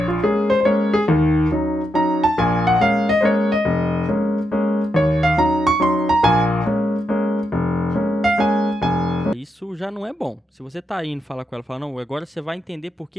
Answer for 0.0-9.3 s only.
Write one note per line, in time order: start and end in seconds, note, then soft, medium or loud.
0.00 0.17 A#1 medium
0.08 0.22 F4 medium
0.23 0.52 G#3 soft
0.23 0.52 A#3 soft
0.23 0.52 C#4 medium
0.23 0.50 G#4 medium
0.50 0.59 C5 medium
0.61 0.64 C5 medium
0.65 0.94 G#3 medium
0.65 0.95 A#3 soft
0.65 0.95 C#4 medium
0.65 0.92 C#5 medium
0.94 1.02 G#4 medium
1.08 1.45 D#2 medium
1.08 1.45 D#3 medium
1.51 1.80 F#3 soft
1.51 1.80 C#4 soft
1.51 1.81 D#4 medium
1.94 2.23 F#3 soft
1.94 2.23 C#4 soft
1.94 2.23 D#4 medium
1.94 2.21 A#5 medium
2.24 2.37 A5 medium
2.38 2.74 A#1 medium
2.38 2.74 A#2 medium
2.38 2.64 G#5 medium
2.67 2.80 F#5 medium
2.80 3.09 G#3 medium
2.80 3.09 A#3 soft
2.80 3.09 C#4 medium
2.80 3.07 F5 medium
3.09 3.23 D#5 medium
3.21 3.52 G#3 medium
3.21 3.52 A#3 medium
3.21 3.52 C#4 medium
3.21 3.24 C5 medium
3.25 3.51 C#5 medium
3.52 4.05 D#5 medium
3.65 4.02 F1 medium
4.09 4.38 G#3 soft
4.09 4.38 A#3 soft
4.09 4.38 C#4 medium
4.52 4.81 G#3 medium
4.52 4.81 A#3 soft
4.52 4.81 C#4 medium
4.94 5.31 D#2 medium
4.94 5.22 C#5 medium
5.23 5.37 F5 medium
5.37 5.66 F#3 soft
5.37 5.67 C#4 soft
5.37 5.67 D#4 medium
5.37 5.65 A#5 medium
5.67 5.80 C#6 loud
5.80 6.09 F#3 medium
5.80 6.09 C#4 soft
5.80 6.09 D#4 medium
5.80 6.08 C6 medium
6.09 6.23 A#5 medium
6.23 6.60 A#1 medium
6.23 6.60 A#2 medium
6.23 6.40 G#5 loud
6.65 6.95 G#3 soft
6.65 6.95 A#3 soft
6.65 6.95 C#4 medium
7.09 7.38 G#3 medium
7.09 7.38 A#3 medium
7.09 7.38 C#4 medium
7.52 7.89 F1 medium
7.95 8.24 G#3 soft
7.95 8.24 A#3 soft
7.95 8.24 C#4 medium
8.24 8.38 F5 loud
8.38 8.67 G#3 medium
8.38 8.67 A#3 medium
8.38 8.68 C#4 medium
8.38 8.79 G#5 medium
8.82 9.18 F1 medium
8.82 9.33 G#5 medium
9.25 9.33 G#3 soft
9.25 9.33 A#3 soft
9.25 9.33 C#4 medium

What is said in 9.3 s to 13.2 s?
Isso já não é bom. Se você tá indo falar com ela, falar, não, agora você vai entender por que,